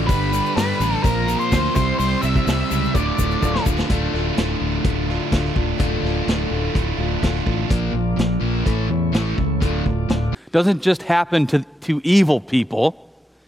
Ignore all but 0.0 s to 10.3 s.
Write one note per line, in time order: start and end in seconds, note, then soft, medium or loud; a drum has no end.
0.00 0.11 A1 medium
0.07 0.39 G1 medium
0.07 0.30 G2 loud
0.07 0.32 G2 medium
0.07 0.32 D3 medium
0.07 0.31 D3 loud
0.07 0.32 G3 medium
0.07 0.32 G3 loud
0.07 1.03 B3 medium
0.07 0.32 B3 loud
0.07 1.03 D4 medium
0.07 0.31 D4 medium
0.07 1.03 G4 medium
0.07 0.30 G4 medium
0.07 0.47 G4 medium
0.07 0.52 B4 medium
0.07 0.47 B4 medium
0.07 1.03 D5 medium
0.07 0.47 D5 medium
0.07 kick loud
0.07 open hi-hat medium
0.07 shaker medium
0.21 snare soft
0.31 0.55 G2 medium
0.31 0.55 D3 medium
0.31 0.56 G3 medium
0.31 0.55 G3 soft
0.31 0.56 B3 soft
0.31 0.56 D4 soft
0.31 0.56 G4 medium
0.31 open hi-hat medium
0.31 shaker medium
0.46 shaker soft
0.56 0.79 G2 medium
0.56 0.72 G2 medium
0.56 0.80 D3 medium
0.56 1.03 G3 medium
0.56 0.80 G3 medium
0.56 1.04 B3 medium
0.56 1.04 D4 medium
0.56 0.94 G4 medium
0.56 1.04 G4 medium
0.56 0.94 B4 medium
0.56 1.03 B4 medium
0.56 0.94 D5 medium
0.56 snare loud
0.56 open hi-hat medium
0.56 shaker medium
0.80 0.95 A1 medium
0.80 1.03 G2 medium
0.80 1.03 D3 medium
0.80 1.03 G3 medium
0.80 open hi-hat medium
0.80 shaker medium
1.03 1.35 A#1 medium
1.03 1.51 A#2 medium
1.03 1.26 A#2 medium
1.03 1.51 F3 medium
1.03 1.27 F3 medium
1.03 1.74 A#3 medium
1.03 1.51 A#3 medium
1.03 1.27 A#3 medium
1.03 1.73 C4 medium
1.03 1.52 C4 medium
1.03 1.74 F4 medium
1.03 1.42 F4 medium
1.03 1.52 F4 medium
1.03 1.39 A#4 medium
1.03 1.42 A#4 medium
1.03 1.73 C5 medium
1.03 1.42 C5 medium
1.03 kick loud
1.03 open hi-hat medium
1.03 shaker medium
1.27 1.50 A#2 medium
1.27 1.50 F3 medium
1.27 1.51 A#3 medium
1.27 snare soft
1.27 open hi-hat medium
1.27 shaker medium
1.39 1.74 C5 medium
1.39 shaker soft
1.51 1.67 D2 medium
1.51 1.74 A#2 medium
1.51 1.74 F3 medium
1.51 1.76 F3 medium
1.51 1.74 A#3 loud
1.51 1.76 A#3 medium
1.51 1.75 C4 medium
1.51 1.75 F4 medium
1.51 1.76 F4 medium
1.51 1.75 A#4 medium
1.51 1.74 C5 medium
1.51 kick medium
1.51 snare loud
1.51 open hi-hat medium
1.51 shaker medium
1.65 snare soft
1.74 1.91 C2 medium
1.74 1.98 C3 loud
1.74 2.48 C3 medium
1.74 2.47 E3 medium
1.74 2.93 G3 medium
1.74 1.98 G3 loud
1.74 2.47 G3 medium
1.74 2.92 C4 medium
1.74 2.47 C4 medium
1.74 1.99 C4 loud
1.74 2.32 E4 medium
1.74 2.93 E4 medium
1.74 2.47 E4 medium
1.74 2.32 G4 medium
1.74 2.92 C5 medium
1.74 2.32 C5 medium
1.74 1.97 C5 medium
1.74 kick loud
1.74 open hi-hat medium
1.74 shaker medium
1.99 2.14 C2 medium
1.99 2.22 C3 loud
1.99 2.23 G3 medium
1.99 2.24 C4 medium
1.99 2.23 C5 loud
1.99 open hi-hat medium
1.99 shaker medium
2.21 2.38 C2 medium
2.21 2.45 C3 medium
2.21 2.46 G3 medium
2.21 2.47 C4 medium
2.21 2.44 E5 loud
2.21 open hi-hat medium
2.21 shaker medium
2.36 kick medium
2.36 shaker soft
2.46 2.62 C2 medium
2.46 2.69 C3 medium
2.46 2.95 E3 medium
2.46 2.69 G3 medium
2.46 2.95 G3 medium
2.46 2.70 C4 medium
2.46 2.96 C4 medium
2.46 2.85 E4 medium
2.46 2.85 G4 medium
2.46 2.85 C5 medium
2.46 2.95 E5 medium
2.46 snare loud
2.46 open hi-hat medium
2.46 shaker medium
2.50 2.96 E4 medium
2.70 2.86 C#2 medium
2.70 2.93 C3 medium
2.70 2.93 G3 medium
2.70 2.93 C4 medium
2.70 open hi-hat medium
2.70 shaker loud
2.84 shaker soft
2.94 3.10 D1 loud
2.94 3.16 D2 medium
2.94 3.17 A2 medium
2.94 3.41 D3 medium
2.94 3.17 D3 medium
2.94 3.88 A3 medium
2.94 3.42 A3 medium
2.94 3.88 D4 medium
2.94 3.42 D4 medium
2.94 3.88 F4 medium
2.94 3.32 F4 medium
2.94 3.43 F4 medium
2.94 3.32 A4 medium
2.94 3.88 D5 medium
2.94 3.32 D5 medium
2.94 3.62 D5 medium
2.94 kick loud
2.94 shaker medium
3.17 3.34 D1 medium
3.17 3.40 D2 medium
3.17 3.41 A2 medium
3.17 3.41 D3 medium
3.17 kick medium
3.17 shaker loud
3.31 shaker soft
3.41 3.57 D1 medium
3.41 3.64 D2 medium
3.41 3.64 A2 medium
3.41 3.66 D3 medium
3.41 3.65 D3 medium
3.41 3.66 A3 medium
3.41 3.65 D4 medium
3.41 3.80 F4 medium
3.41 3.63 F4 medium
3.41 3.80 A4 medium
3.41 3.80 D5 medium
3.41 kick medium
3.41 shaker medium
3.55 snare medium
3.65 3.81 D1 medium
3.65 3.87 D2 medium
3.65 3.88 A2 medium
3.65 3.88 D3 medium
3.65 3.88 A3 soft
3.65 3.89 D4 medium
3.65 3.89 F4 medium
3.65 kick loud
3.65 shaker loud
3.78 snare medium
3.78 shaker soft
3.89 4.06 D1 medium
3.89 4.35 D2 medium
3.89 4.35 A2 medium
3.89 4.13 D3 medium
3.89 4.14 D3 medium
3.89 4.13 A3 medium
3.89 4.13 D4 medium
3.89 4.12 F4 loud
3.89 4.11 F4 medium
3.89 kick loud
3.89 closed hi-hat medium
4.12 4.30 D1 medium
4.12 4.36 D3 medium
4.12 4.37 A3 medium
4.12 4.35 A3 medium
4.12 4.36 D4 medium
4.12 4.37 F4 medium
4.12 snare soft
4.35 4.54 D1 medium
4.35 5.09 D2 medium
4.35 4.82 A2 medium
4.35 5.08 D3 medium
4.35 4.62 D3 medium
4.35 5.08 A3 medium
4.35 4.61 A3 medium
4.35 5.09 D4 medium
4.35 4.60 F4 medium
4.35 5.07 F4 medium
4.35 snare loud
4.35 closed hi-hat medium
4.60 4.78 D1 medium
4.60 4.84 D3 medium
4.60 4.85 A3 medium
4.60 4.86 F4 medium
4.84 5.18 D1 medium
4.84 5.08 A2 medium
4.84 5.07 D3 medium
4.84 5.07 A3 medium
4.84 5.06 F4 medium
4.84 kick loud
4.84 closed hi-hat medium
5.07 5.57 D2 medium
5.07 5.29 A2 medium
5.07 5.30 D3 medium
5.07 5.31 A3 medium
5.07 5.30 A3 soft
5.07 5.30 D4 medium
5.07 5.33 F4 medium
5.07 5.31 F4 medium
5.07 snare soft
5.31 5.49 D1 medium
5.31 5.78 A2 medium
5.31 5.55 D3 medium
5.31 5.56 D3 medium
5.31 5.55 A3 medium
5.31 5.54 D4 medium
5.31 5.53 F4 medium
5.31 5.55 F4 medium
5.31 kick medium
5.31 snare medium
5.31 closed hi-hat medium
5.45 snare soft
5.55 5.73 D1 medium
5.55 5.79 D3 medium
5.55 5.77 A3 soft
5.55 5.79 A3 medium
5.55 5.78 D4 medium
5.55 5.78 F4 medium
5.55 5.80 F4 medium
5.55 kick medium
5.77 5.97 D1 medium
5.77 6.25 D2 medium
5.77 6.26 A2 medium
5.77 6.02 D3 medium
5.77 6.03 D3 medium
5.77 6.03 A3 medium
5.77 6.01 A3 medium
5.77 6.03 D4 medium
5.77 6.01 F4 loud
5.77 6.00 F4 medium
5.77 kick loud
5.77 closed hi-hat medium
6.02 6.20 D1 medium
6.02 6.26 D3 medium
6.02 6.27 A3 medium
6.02 6.26 A3 soft
6.02 6.27 D4 medium
6.02 6.28 F4 medium
6.02 6.27 F4 medium
6.02 snare soft
6.26 6.44 D1 medium
6.26 6.74 D2 medium
6.26 6.73 A2 medium
6.26 6.99 D3 medium
6.26 6.52 D3 medium
6.26 6.99 A3 medium
6.26 6.50 A3 medium
6.26 6.99 D4 medium
6.26 6.49 F4 medium
6.26 6.97 F4 medium
6.26 snare loud
6.26 closed hi-hat medium
6.50 6.68 D1 medium
6.50 6.74 D3 medium
6.50 6.75 A3 medium
6.50 6.75 F4 medium
6.74 6.92 D1 medium
6.74 6.98 A2 medium
6.74 6.98 D3 medium
6.74 6.97 A3 medium
6.74 6.96 F4 medium
6.74 kick loud
6.74 closed hi-hat medium
6.97 7.15 D1 medium
6.97 7.47 D2 medium
6.97 7.20 A2 medium
6.97 7.21 D3 medium
6.97 7.22 A3 medium
6.97 7.23 D4 soft
6.97 7.23 F4 medium
7.22 7.39 D1 medium
7.22 7.68 A2 medium
7.22 7.46 D3 medium
7.22 7.47 D3 medium
7.22 7.45 A3 medium
7.22 7.47 A3 medium
7.22 7.46 D4 medium
7.22 7.44 F4 medium
7.22 7.45 F4 medium
7.22 kick medium
7.22 snare medium
7.22 closed hi-hat medium
7.35 snare soft
7.45 7.63 A1 medium
7.45 7.69 D3 medium
7.45 7.69 A3 medium
7.45 7.70 D4 medium
7.45 7.68 F4 medium
7.45 7.70 F4 medium
7.45 kick medium
7.49 7.70 A3 soft
7.69 7.92 A#1 medium
7.69 7.94 A#2 medium
7.69 7.91 A#2 medium
7.69 7.94 D3 medium
7.69 7.92 F3 medium
7.69 8.65 A#3 medium
7.69 7.94 A#3 medium
7.69 7.93 A#3 medium
7.69 8.65 D4 medium
7.69 7.94 D4 medium
7.69 8.65 F4 medium
7.69 7.93 F4 medium
7.69 8.65 D5 medium
7.69 kick loud
7.69 closed hi-hat medium
7.92 8.15 A#1 medium
7.92 8.15 A#2 medium
7.92 8.15 F3 medium
7.92 8.18 A#3 soft
7.92 8.18 D4 soft
7.92 8.18 F4 medium
8.17 8.39 A#1 medium
8.17 8.39 A#2 medium
8.17 8.66 D3 medium
8.17 8.39 F3 medium
8.17 8.66 A#3 medium
8.17 8.67 D4 medium
8.17 8.67 F4 medium
8.17 snare loud
8.17 closed hi-hat medium
8.41 8.63 A#1 medium
8.41 8.64 A#2 medium
8.41 8.64 F3 medium
8.41 8.65 A#3 loud
8.65 8.88 A1 medium
8.65 8.87 A2 medium
8.65 8.90 A2 medium
8.65 8.87 E3 medium
8.65 8.90 E3 medium
8.65 8.89 A3 medium
8.65 9.60 A3 medium
8.65 8.90 A3 medium
8.65 9.61 C#4 medium
8.65 8.90 C#4 medium
8.65 9.61 E4 medium
8.65 8.88 E4 medium
8.65 9.61 C#5 medium
8.65 kick medium
8.65 closed hi-hat medium
8.89 9.11 E2 medium
8.89 9.11 A2 medium
8.89 9.11 E3 medium
8.89 9.38 C#4 medium
8.89 9.38 E4 medium
8.93 9.39 A3 soft
9.13 9.35 A1 medium
9.13 9.35 A2 medium
9.13 9.36 E3 medium
9.13 9.36 A3 medium
9.13 snare loud
9.13 closed hi-hat medium
9.37 9.59 C#2 medium
9.37 9.59 A2 medium
9.37 9.59 E3 medium
9.37 9.63 C#4 soft
9.37 9.62 E4 medium
9.37 kick medium
9.41 9.63 A3 soft
9.60 9.83 D1 medium
9.60 9.84 D2 medium
9.60 9.84 A2 medium
9.60 9.84 D3 medium
9.60 9.87 D3 medium
9.60 10.35 A3 medium
9.60 9.87 A3 medium
9.60 10.35 D4 medium
9.60 10.35 F4 medium
9.60 10.35 D5 medium
9.60 kick loud
9.60 closed hi-hat medium
9.65 9.87 D4 medium
9.65 9.86 F4 medium
9.85 10.07 D1 medium
9.85 10.07 D2 medium
9.85 10.07 A2 medium
9.85 10.10 D4 soft
9.85 10.10 F4 medium
9.85 kick medium
9.89 10.10 A3 soft
10.09 10.31 D1 medium
10.09 10.31 D2 medium
10.09 10.31 A2 medium
10.09 10.35 D3 medium
10.09 10.35 A3 medium
10.09 10.35 D4 medium
10.09 10.35 F4 medium
10.09 snare loud
10.09 closed hi-hat medium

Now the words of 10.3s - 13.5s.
doesn't just happen to, to evil people,